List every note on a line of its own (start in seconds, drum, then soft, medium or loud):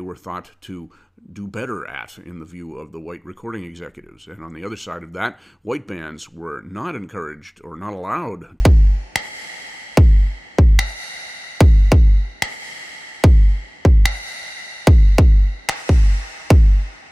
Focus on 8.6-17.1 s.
8.65 kick loud
9.16 finger snap medium
9.97 kick loud
10.58 kick medium
10.79 finger snap medium
11.60 kick loud
11.92 kick medium
12.42 finger snap medium
13.24 kick loud
13.85 kick medium
14.05 finger snap medium
14.87 kick loud
15.18 kick medium
15.69 finger snap medium
15.89 kick medium
16.50 kick loud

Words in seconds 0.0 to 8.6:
were thought to do better at in the view of the white recording executives. And on the other side of that, white bands were not encouraged or not allowed